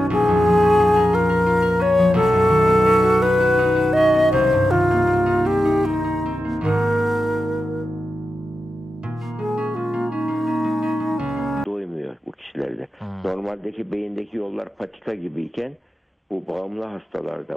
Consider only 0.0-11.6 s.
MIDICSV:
0, 0, Header, 1, 3, 480
1, 0, Start_track
1, 0, Key_signature, -5, "minor"
1, 0, Tempo, 684932
1, 78, Time_signature, 6, 3, 24, 8
1, 1513, Tempo, 710900
1, 2473, Tempo, 751880
1, 3913, Tempo, 813008
1, 4873, Tempo, 781250
1, 5833, Tempo, 724638
1, 7565, End_track
2, 0, Start_track
2, 0, Title_t, "Alto flute"
2, 0, Program_c, 0, 73
2, 85, Note_on_c, 0, 68, 98
2, 804, Note_on_c, 0, 70, 87
2, 814, Note_off_c, 0, 68, 0
2, 1273, Note_on_c, 0, 73, 92
2, 1284, Note_off_c, 0, 70, 0
2, 1505, Note_off_c, 0, 73, 0
2, 1509, Note_on_c, 0, 69, 107
2, 2230, Note_on_c, 0, 71, 95
2, 2240, Note_off_c, 0, 69, 0
2, 2696, Note_on_c, 0, 75, 92
2, 2706, Note_off_c, 0, 71, 0
2, 2941, Note_off_c, 0, 75, 0
2, 2947, Note_on_c, 0, 72, 89
2, 3192, Note_on_c, 0, 65, 78
2, 3201, Note_off_c, 0, 72, 0
2, 3675, Note_on_c, 0, 67, 67
2, 3685, Note_off_c, 0, 65, 0
2, 3923, Note_on_c, 0, 63, 74
2, 3932, Note_off_c, 0, 67, 0
2, 4225, Note_off_c, 0, 63, 0
2, 4389, Note_on_c, 0, 70, 85
2, 5093, Note_off_c, 0, 70, 0
2, 6074, Note_on_c, 0, 68, 49
2, 6312, Note_on_c, 0, 65, 51
2, 6322, Note_off_c, 0, 68, 0
2, 6552, Note_off_c, 0, 65, 0
2, 6556, Note_on_c, 0, 63, 57
2, 7261, Note_on_c, 0, 61, 67
2, 7271, Note_off_c, 0, 63, 0
2, 7565, Note_off_c, 0, 61, 0
2, 7565, End_track
3, 0, Start_track
3, 0, Title_t, "Harp"
3, 0, Program_c, 1, 46
3, 0, Note_on_c, 1, 35, 59
3, 0, Note_on_c, 1, 42, 45
3, 0, Note_on_c, 1, 51, 45
3, 0, Note_on_c, 1, 59, 44
3, 0, Note_on_c, 1, 61, 56
3, 0, Note_on_c, 1, 63, 47
3, 0, Note_on_c, 1, 66, 53
3, 71, Note_on_c, 1, 34, 62
3, 89, Note_off_c, 1, 66, 0
3, 94, Note_off_c, 1, 63, 0
3, 95, Note_off_c, 1, 59, 0
3, 98, Note_off_c, 1, 42, 0
3, 98, Note_off_c, 1, 51, 0
3, 101, Note_off_c, 1, 35, 0
3, 195, Note_on_c, 1, 41, 48
3, 324, Note_on_c, 1, 53, 47
3, 432, Note_off_c, 1, 61, 0
3, 440, Note_on_c, 1, 61, 54
3, 547, Note_off_c, 1, 53, 0
3, 555, Note_on_c, 1, 53, 51
3, 674, Note_on_c, 1, 70, 54
3, 792, Note_on_c, 1, 65, 56
3, 899, Note_off_c, 1, 70, 0
3, 907, Note_on_c, 1, 70, 49
3, 1017, Note_off_c, 1, 65, 0
3, 1026, Note_on_c, 1, 65, 51
3, 1128, Note_off_c, 1, 70, 0
3, 1136, Note_on_c, 1, 70, 53
3, 1250, Note_off_c, 1, 61, 0
3, 1258, Note_on_c, 1, 61, 51
3, 1384, Note_off_c, 1, 53, 0
3, 1392, Note_on_c, 1, 53, 46
3, 1499, Note_on_c, 1, 35, 66
3, 1524, Note_off_c, 1, 70, 0
3, 1528, Note_off_c, 1, 65, 0
3, 1529, Note_off_c, 1, 34, 0
3, 1529, Note_off_c, 1, 41, 0
3, 1532, Note_off_c, 1, 53, 0
3, 1623, Note_on_c, 1, 42, 42
3, 1739, Note_on_c, 1, 51, 44
3, 1856, Note_on_c, 1, 59, 51
3, 1979, Note_off_c, 1, 61, 0
3, 1987, Note_on_c, 1, 61, 47
3, 2105, Note_on_c, 1, 66, 56
3, 2230, Note_on_c, 1, 63, 50
3, 2344, Note_off_c, 1, 66, 0
3, 2352, Note_on_c, 1, 66, 53
3, 2469, Note_off_c, 1, 63, 0
3, 2477, Note_on_c, 1, 63, 54
3, 2574, Note_off_c, 1, 66, 0
3, 2581, Note_on_c, 1, 66, 53
3, 2710, Note_off_c, 1, 61, 0
3, 2718, Note_on_c, 1, 61, 57
3, 2825, Note_off_c, 1, 59, 0
3, 2833, Note_on_c, 1, 59, 44
3, 2948, Note_on_c, 1, 36, 64
3, 2959, Note_off_c, 1, 35, 0
3, 2960, Note_off_c, 1, 51, 0
3, 2962, Note_off_c, 1, 42, 0
3, 2962, Note_off_c, 1, 66, 0
3, 2969, Note_off_c, 1, 59, 0
3, 2972, Note_off_c, 1, 61, 0
3, 3077, Note_on_c, 1, 43, 46
3, 3195, Note_on_c, 1, 51, 45
3, 3320, Note_on_c, 1, 58, 48
3, 3425, Note_on_c, 1, 60, 46
3, 3537, Note_off_c, 1, 63, 0
3, 3545, Note_on_c, 1, 63, 47
3, 3658, Note_off_c, 1, 60, 0
3, 3665, Note_on_c, 1, 60, 43
3, 3786, Note_off_c, 1, 63, 0
3, 3794, Note_on_c, 1, 63, 41
3, 3905, Note_off_c, 1, 60, 0
3, 3912, Note_on_c, 1, 60, 45
3, 4027, Note_off_c, 1, 63, 0
3, 4034, Note_on_c, 1, 63, 42
3, 4154, Note_off_c, 1, 60, 0
3, 4161, Note_on_c, 1, 60, 48
3, 4266, Note_off_c, 1, 58, 0
3, 4273, Note_on_c, 1, 58, 38
3, 4368, Note_off_c, 1, 51, 0
3, 4370, Note_on_c, 1, 44, 47
3, 4375, Note_on_c, 1, 51, 36
3, 4376, Note_off_c, 1, 58, 0
3, 4383, Note_off_c, 1, 60, 0
3, 4383, Note_on_c, 1, 58, 36
3, 4389, Note_off_c, 1, 63, 0
3, 4390, Note_on_c, 1, 60, 36
3, 4392, Note_on_c, 1, 32, 46
3, 4398, Note_on_c, 1, 63, 38
3, 4410, Note_off_c, 1, 36, 0
3, 4414, Note_off_c, 1, 43, 0
3, 5837, Note_on_c, 1, 46, 41
3, 5841, Note_off_c, 1, 44, 0
3, 5844, Note_off_c, 1, 51, 0
3, 5853, Note_off_c, 1, 60, 0
3, 5855, Note_off_c, 1, 32, 0
3, 5856, Note_off_c, 1, 63, 0
3, 5949, Note_off_c, 1, 58, 0
3, 5957, Note_on_c, 1, 58, 32
3, 6073, Note_on_c, 1, 56, 28
3, 6197, Note_on_c, 1, 61, 35
3, 6313, Note_off_c, 1, 56, 0
3, 6321, Note_on_c, 1, 56, 30
3, 6429, Note_off_c, 1, 58, 0
3, 6436, Note_on_c, 1, 58, 35
3, 6549, Note_off_c, 1, 61, 0
3, 6557, Note_on_c, 1, 61, 34
3, 6656, Note_off_c, 1, 58, 0
3, 6664, Note_on_c, 1, 58, 35
3, 6780, Note_off_c, 1, 61, 0
3, 6788, Note_on_c, 1, 61, 33
3, 6897, Note_off_c, 1, 56, 0
3, 6905, Note_on_c, 1, 56, 34
3, 7016, Note_off_c, 1, 61, 0
3, 7024, Note_on_c, 1, 61, 35
3, 7134, Note_off_c, 1, 56, 0
3, 7142, Note_on_c, 1, 56, 33
3, 7269, Note_on_c, 1, 37, 42
3, 7289, Note_off_c, 1, 46, 0
3, 7375, Note_off_c, 1, 58, 0
3, 7383, Note_on_c, 1, 58, 33
3, 7508, Note_off_c, 1, 56, 0
3, 7516, Note_on_c, 1, 56, 32
3, 7565, Note_off_c, 1, 37, 0
3, 7565, Note_off_c, 1, 56, 0
3, 7565, Note_off_c, 1, 58, 0
3, 7565, Note_off_c, 1, 61, 0
3, 7565, End_track
0, 0, End_of_file